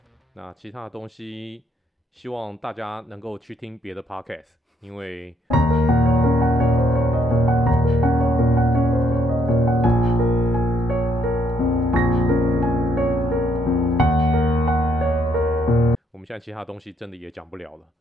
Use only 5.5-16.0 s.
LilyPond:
<<
  \new Staff \with { instrumentName = "Grand piano" } { \time 6/8 \key bes \minor \tempo 4. = 58 << { bes''8 r2 r8 | r2. | aes''4 r2 | <des''' bes'''>2. |
ges''4 r2 | } \\ { r16 bes'16 ges''16 des''16 bes'16 ges''16 des''16 c''16 des''16 ees''16 des''16 ges''16 | bes''16 bes'16 ges''16 des''16 bes'16 ges''16 des''16 c''16 des''16 ees''16 des''16 ges''16 | r8 bes'8 aes''8 des''8 bes'8 f,8 | aes''8 bes'8 aes''8 des''8 bes'8 f,8 |
r8 bes'8 ges''8 des''8 bes'8 bes,8 | } >> }
  \new Staff \with { instrumentName = "Grand piano" } { \clef bass \time 6/8 \key bes \minor ees,8 bes,8 des'8 bes,4 bes,8 | ees,8 des'8 bes,8 des'4 bes,8 | bes,,2. | bes,,8 des'4 r4. |
ees,2. | }
>>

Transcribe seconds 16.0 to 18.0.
我们现在其他东西真的也讲不了了。